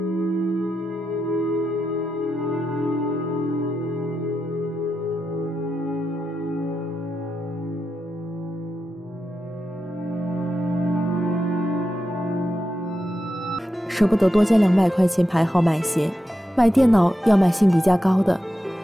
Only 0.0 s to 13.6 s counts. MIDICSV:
0, 0, Header, 1, 3, 480
1, 0, Start_track
1, 0, Tempo, 500000
1, 13044, End_track
2, 0, Start_track
2, 0, Title_t, "Synth texture"
2, 0, Program_c, 0, 99
2, 12306, Note_on_c, 0, 88, 79
2, 13044, Note_off_c, 0, 88, 0
2, 13044, End_track
3, 0, Start_track
3, 0, Title_t, "Ambient pad"
3, 0, Program_c, 1, 92
3, 0, Note_on_c, 1, 45, 71
3, 0, Note_on_c, 1, 54, 93
3, 0, Note_on_c, 1, 61, 86
3, 0, Note_on_c, 1, 64, 80
3, 0, Note_on_c, 1, 68, 77
3, 378, Note_off_c, 1, 54, 0
3, 380, Note_off_c, 1, 61, 0
3, 389, Note_off_c, 1, 45, 0
3, 396, Note_on_c, 1, 47, 78
3, 811, Note_on_c, 1, 52, 66
3, 1822, Note_on_c, 1, 62, 79
3, 4348, Note_off_c, 1, 62, 0
3, 4351, Note_on_c, 1, 45, 77
3, 4359, Note_off_c, 1, 47, 0
3, 4731, Note_on_c, 1, 61, 72
3, 8318, Note_off_c, 1, 64, 0
3, 8322, Note_off_c, 1, 45, 0
3, 8323, Note_off_c, 1, 68, 0
3, 8327, Note_off_c, 1, 52, 0
3, 8328, Note_off_c, 1, 61, 0
3, 8328, Note_on_c, 1, 47, 81
3, 8454, Note_on_c, 1, 53, 93
3, 9039, Note_on_c, 1, 57, 90
3, 9140, Note_on_c, 1, 62, 73
3, 10113, Note_on_c, 1, 65, 82
3, 12291, Note_off_c, 1, 53, 0
3, 12296, Note_off_c, 1, 57, 0
3, 12296, Note_off_c, 1, 65, 0
3, 12297, Note_off_c, 1, 47, 0
3, 12299, Note_off_c, 1, 62, 0
3, 12302, Note_on_c, 1, 45, 91
3, 12380, Note_on_c, 1, 52, 86
3, 12623, Note_on_c, 1, 61, 81
3, 13044, Note_off_c, 1, 45, 0
3, 13044, Note_off_c, 1, 52, 0
3, 13044, Note_off_c, 1, 61, 0
3, 13044, End_track
0, 0, End_of_file